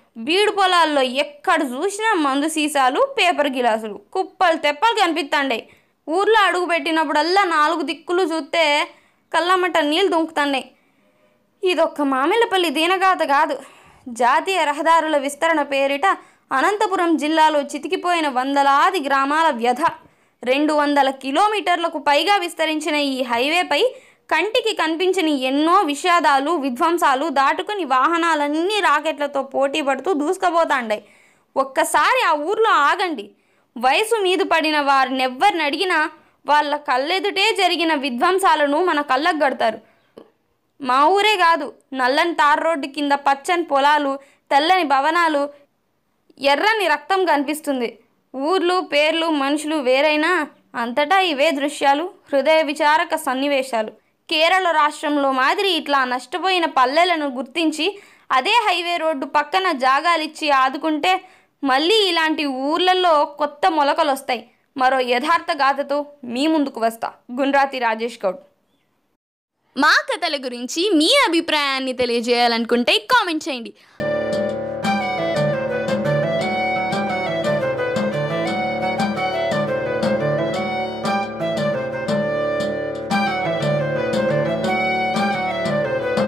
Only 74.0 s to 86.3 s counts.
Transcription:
74.00 74.80 D2 medium
74.00 74.81 A2 medium
74.00 74.45 D3 medium
74.00 74.49 D5 medium
74.33 riq medium
74.49 riq soft
74.82 78.97 D2 medium
74.82 78.98 A2 medium
74.82 75.19 G3 medium
74.82 75.00 G5 medium
74.82 75.02 G5 loud
74.82 riq medium
75.01 75.20 F#5 loud
75.01 75.38 F#5 medium
75.01 riq soft
75.18 75.35 E3 medium
75.18 75.36 E5 loud
75.35 75.53 D3 medium
75.35 75.55 D5 loud
75.35 75.56 D5 medium
75.35 riq medium
75.53 75.71 C3 medium
75.53 75.68 C5 medium
75.53 75.71 C5 medium
75.69 75.87 B2 medium
75.69 75.86 B4 medium
75.69 75.92 B4 medium
75.88 76.04 C3 medium
75.88 75.94 C5 loud
75.88 76.06 C5 medium
75.88 riq medium
76.05 76.22 D3 medium
76.05 76.25 D5 loud
76.05 76.22 D5 medium
76.05 riq soft
76.22 76.40 E3 medium
76.22 76.43 E5 loud
76.22 76.41 E5 medium
76.40 76.75 F#3 medium
76.40 76.90 F#5 medium
76.40 76.94 F#5 loud
76.40 riq medium
76.76 76.91 F#3 medium
76.90 77.05 G3 medium
76.90 76.98 G5 medium
76.90 77.11 G5 loud
76.90 riq medium
77.06 77.27 F#3 loud
77.06 77.09 G3 medium
77.06 77.28 F#5 medium
77.06 riq soft
77.26 77.45 E3 medium
77.26 77.44 E5 loud
77.26 77.45 E5 medium
77.44 77.62 D3 medium
77.44 77.63 D5 medium
77.44 77.60 D5 loud
77.44 riq medium
77.60 77.79 C3 medium
77.60 77.77 C5 medium
77.60 77.76 C5 medium
77.77 77.96 B2 medium
77.77 77.94 B4 medium
77.77 77.96 B4 medium
77.95 78.12 C3 medium
77.95 78.12 C5 loud
77.95 78.13 C5 medium
77.95 riq medium
78.11 78.30 D3 medium
78.11 78.47 D5 medium
78.11 78.28 D5 medium
78.11 riq soft
78.29 78.48 E3 medium
78.29 78.47 E5 medium
78.46 78.81 F#3 medium
78.46 78.80 F#5 loud
78.46 78.81 F#5 medium
78.46 riq medium
78.81 78.98 F#3 medium
78.81 78.97 F#5 medium
78.81 78.98 F#5 medium
78.98 83.09 D2 medium
78.98 83.08 A2 medium
78.98 79.16 G3 medium
78.98 79.04 G5 loud
78.98 79.15 G5 medium
78.98 riq medium
79.16 79.52 F#3 medium
79.16 79.32 F#5 medium
79.16 79.48 F#5 medium
79.16 riq soft
79.33 79.54 E5 medium
79.51 79.68 D3 medium
79.51 79.67 D5 medium
79.51 79.66 D5 loud
79.51 riq medium
79.67 79.86 C3 medium
79.67 79.87 C5 medium
79.67 79.86 C5 medium
79.85 80.03 B2 medium
79.85 80.04 B4 medium
79.85 80.03 B4 medium
80.03 80.20 C3 medium
80.03 80.21 C5 medium
80.03 80.19 C5 medium
80.03 riq medium
80.20 80.38 D3 medium
80.20 80.37 D5 medium
80.20 80.40 D5 medium
80.38 80.48 E3 medium
80.38 80.57 E5 medium
80.48 80.52 G3 medium
80.53 81.03 F#3 medium
80.53 80.84 F#5 loud
80.53 81.04 F#5 medium
80.53 riq medium
81.04 81.20 G3 medium
81.04 81.21 G5 medium
81.04 81.23 G5 loud
81.04 riq medium
81.23 riq soft
81.40 81.56 E3 medium
81.40 81.60 E5 medium
81.40 81.56 E5 medium
81.56 81.73 D3 medium
81.56 81.76 D5 loud
81.56 81.74 D5 medium
81.56 riq medium
81.74 81.91 C3 medium
81.74 81.91 C5 medium
81.74 81.90 C5 medium
81.92 82.08 C3 medium
81.92 82.09 C5 medium
81.92 82.07 C5 medium
82.08 82.90 D3 medium
82.08 82.93 D5 medium
82.08 82.89 D5 medium
82.08 riq medium
82.60 riq soft
82.95 riq soft
83.10 86.28 D2 medium
83.10 86.28 A2 medium
83.10 83.26 G3 medium
83.10 83.28 G5 medium
83.10 83.32 G5 loud
83.10 riq medium
83.26 83.45 F#3 loud
83.26 83.42 F#5 loud
83.26 riq soft
83.31 83.48 F#5 loud
83.42 83.60 E3 medium
83.42 83.62 E5 medium
83.47 83.65 E5 loud
83.60 83.96 D3 medium
83.60 83.80 D5 medium
83.60 83.83 D5 loud
83.60 riq medium
83.79 83.95 C5 medium
83.79 84.00 C5 medium
83.96 84.13 B2 medium
83.96 84.12 B4 medium
83.96 84.14 B4 loud
84.13 84.28 C3 medium
84.13 84.46 C5 medium
84.13 84.32 C5 loud
84.13 riq medium
84.28 84.45 D3 medium
84.28 84.47 D5 loud
84.28 riq soft
84.45 84.64 E3 medium
84.45 84.66 E5 medium
84.45 84.54 E5 loud
84.63 85.11 F#3 medium
84.63 85.15 F#5 medium
84.63 riq medium
84.67 85.13 F#5 loud
85.14 85.32 G3 medium
85.14 85.32 G5 loud
85.14 riq medium
85.19 85.36 G5 loud
85.31 85.68 F#3 loud
85.31 85.47 F#5 medium
85.31 85.53 F#5 loud
85.31 riq soft
85.47 85.66 E5 medium
85.51 85.72 E5 loud
85.65 85.83 D3 medium
85.65 85.82 D5 medium
85.65 riq medium
85.70 85.87 D5 loud
85.84 86.01 C3 medium
85.84 86.01 C5 medium
85.99 86.18 B2 medium
85.99 86.19 B4 medium
85.99 86.21 B4 loud
86.17 86.28 C3 medium
86.17 86.28 C5 medium
86.17 86.28 C5 loud
86.17 riq medium

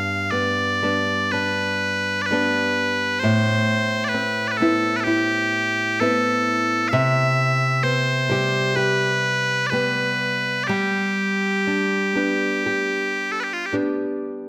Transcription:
0.00 3.21 G2 medium
0.00 0.32 B3 medium
0.00 0.83 D4 medium
0.00 0.31 F5 medium
0.31 0.83 B3 soft
0.31 1.32 D5 medium
0.82 2.28 G3 soft
0.82 2.31 B3 soft
0.82 1.32 D4 soft
1.32 2.29 D4 soft
1.32 2.22 B4 medium
2.22 2.26 D5 medium
2.26 3.19 B4 medium
2.31 3.31 G3 soft
2.31 4.14 B3 medium
2.31 3.32 D4 medium
3.19 4.05 C5 medium
3.23 6.92 A2 medium
4.05 4.09 D5 medium
4.09 4.48 B4 medium
4.14 4.61 C4 medium
4.48 4.57 B4 medium
4.48 4.51 D5 medium
4.57 6.00 B3 soft
4.57 4.96 A4 medium
4.61 6.01 C4 medium
4.61 5.07 E4 medium
4.96 5.00 B4 medium
5.00 6.00 G4 medium
5.00 5.04 A4 medium
5.07 6.02 E4 medium
6.00 7.83 B3 medium
6.00 7.83 C4 medium
6.00 8.31 E4 medium
6.00 6.88 A4 medium
6.88 7.83 E5 loud
6.88 6.91 F5 medium
6.93 10.69 C3 medium
7.83 9.72 B3 medium
7.83 8.75 C5 medium
8.29 9.71 G3 medium
8.29 8.76 G4 medium
8.75 9.73 G4 medium
8.75 9.67 B4 medium
9.67 10.64 B4 medium
9.67 9.70 D5 medium
9.72 10.69 G3 soft
9.72 11.67 B3 soft
9.72 12.17 G4 medium
10.64 13.32 G4 medium
10.64 10.67 D5 medium
10.69 14.48 G3 medium
11.67 12.16 D4 soft
12.15 13.72 B3 soft
12.15 13.73 D4 soft
12.15 12.66 G4 soft
12.66 13.73 G4 soft
13.32 13.40 A4 medium
13.40 13.53 G4 soft
13.40 13.44 B4 soft
13.53 13.66 F4 soft
13.66 13.74 G4 soft
13.72 14.48 B3 soft
13.72 14.48 D4 soft
13.72 14.48 G4 soft

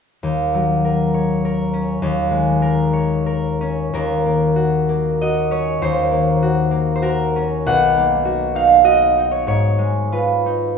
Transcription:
0.23 2.01 D#2 soft
0.54 2.05 F#3 soft
0.85 1.44 A#4 soft
1.14 2.92 C#5 soft
1.45 2.61 A#4 soft
1.74 3.60 C#4 soft
2.02 3.93 D#2 medium
2.31 3.96 G#3 soft
2.62 3.25 A#4 soft
2.93 5.50 C#5 soft
3.26 3.93 A#4 soft
3.61 5.50 C#4 soft
3.93 5.80 D#2 soft
3.93 7.01 A#4 medium
4.26 4.88 A#3 soft
4.56 5.21 F#4 soft
4.89 6.10 A#3 soft
5.21 6.41 F#4 soft
5.21 5.85 D#5 medium
5.51 7.35 C#4 soft
5.51 7.70 C#5 medium
5.82 7.70 D#2 medium
5.82 6.94 C5 medium
6.11 6.70 A#3 soft
6.43 7.01 F#4 soft
6.71 7.96 A#3 soft
6.96 7.08 C5 medium
7.02 8.24 F#4 soft
7.02 9.51 A#4 medium
7.36 7.71 C#4 soft
7.66 9.50 B1 medium
7.66 9.50 F#5 medium
7.97 9.51 A#3 soft
8.25 8.83 F#4 soft
8.55 9.16 D#4 soft
8.55 9.08 F5 medium
8.84 9.50 F#4 soft
8.84 10.77 D#5 medium
9.18 10.45 D#4 soft
9.31 9.46 C#5 medium
9.47 10.77 G#2 soft
9.47 10.77 C#5 medium
9.78 10.77 G#3 soft
10.12 10.77 F4 soft
10.12 10.77 B4 soft
10.46 10.77 D#4 soft

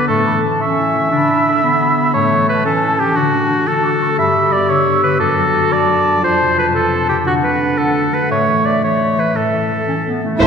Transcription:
0.00 1.46 A3 soft
0.00 0.11 B3 soft
0.00 0.10 F#4 soft
0.08 1.14 A2 soft
0.08 0.43 A3 soft
0.08 0.42 A4 medium
0.08 0.26 C#6 soft
0.26 0.61 E3 soft
0.26 0.32 B5 soft
0.43 1.14 C#4 soft
0.43 0.61 A5 soft
0.61 0.94 E3 soft
0.61 1.09 C#4 soft
0.61 2.10 E5 medium
0.61 1.12 C#6 soft
0.78 1.13 E4 soft
0.96 1.14 E3 soft
1.11 2.16 D3 soft
1.11 1.62 D4 medium
1.11 2.13 B5 soft
1.29 1.62 D4 soft
1.47 2.48 A3 soft
1.63 2.16 B3 soft
1.63 1.96 D4 soft
1.81 2.16 F#4 soft
1.98 2.16 D4 soft
2.14 3.18 A2 soft
2.14 2.66 A3 soft
2.14 2.47 C#5 medium
2.14 3.41 A5 soft
2.31 2.65 E3 soft
2.49 3.33 A3 soft
2.49 2.65 B4 medium
2.65 2.99 E3 soft
2.65 3.17 C#4 soft
2.65 3.01 A4 medium
2.83 3.18 E4 soft
3.00 3.18 E3 soft
3.00 3.17 G4 medium
3.16 4.20 D3 soft
3.16 3.69 D4 soft
3.16 3.69 F#4 medium
3.34 3.67 A3 soft
3.51 4.86 D4 soft
3.67 4.01 A3 soft
3.67 4.18 F#4 soft
3.67 4.18 A4 medium
3.67 3.84 A5 soft
3.83 4.20 A4 soft
3.83 3.89 D6 soft
4.01 4.20 A3 soft
4.01 4.07 C#6 soft
4.18 5.22 G2 soft
4.18 5.21 G4 medium
4.18 4.54 E5 medium
4.18 4.68 B5 soft
4.36 4.69 D3 soft
4.52 5.23 B3 soft
4.52 4.71 D5 medium
4.69 5.02 D3 soft
4.69 5.03 C#5 medium
4.69 5.20 E6 soft
4.87 5.88 D4 soft
5.03 5.22 D3 soft
5.03 5.19 B4 medium
5.20 6.25 F#2 soft
5.20 6.21 F#4 medium
5.20 5.74 A4 medium
5.20 5.72 D6 soft
5.38 5.71 F#3 soft
5.55 6.57 A3 soft
5.71 6.05 F#3 soft
5.71 6.24 D5 medium
5.71 6.23 A5 soft
5.90 6.25 D4 soft
6.06 6.25 F#3 soft
6.21 7.28 F2 soft
6.21 7.27 F4 soft
6.21 6.58 C5 medium
6.21 6.72 A5 soft
6.41 6.74 C3 soft
6.58 7.43 A3 soft
6.58 6.67 B4 medium
6.75 7.09 C3 soft
6.75 7.09 A4 medium
6.75 7.27 A5 soft
6.93 7.29 C4 soft
7.09 7.29 C3 soft
7.09 7.17 G4 medium
7.26 8.32 D3 soft
7.26 8.13 D4 soft
7.26 7.35 F#4 medium
7.26 7.77 F#5 soft
7.44 7.77 A3 soft
7.44 7.80 B4 medium
7.61 8.32 D4 soft
7.78 8.11 A3 soft
7.78 8.16 A4 soft
7.78 8.29 F#5 soft
7.95 8.31 F#4 soft
8.12 8.64 A3 soft
8.12 8.31 B4 medium
8.30 9.34 A2 soft
8.30 9.81 A3 soft
8.30 8.67 C#5 medium
8.30 8.82 E5 soft
8.47 8.81 E3 soft
8.65 9.70 A3 soft
8.65 8.83 D5 medium
8.82 9.16 E3 soft
8.82 9.21 C#5 soft
8.82 9.34 E5 soft
9.00 10.05 C#4 soft
9.17 9.36 E3 soft
9.17 9.38 B4 soft
9.35 10.41 A2 soft
9.35 10.24 A4 soft
9.35 10.23 E5 soft
9.53 9.87 E3 soft
9.71 10.47 A3 soft
9.87 10.23 E3 soft
9.87 9.96 C#4 soft
10.06 10.23 B3 soft
10.06 10.43 C#4 soft
10.24 10.43 E3 soft
10.24 10.41 A3 soft
10.41 10.47 A1 medium
10.41 10.47 A2 soft
10.41 10.47 E4 medium
10.41 10.47 C5 medium
10.41 10.47 E5 medium
10.41 10.47 A5 soft

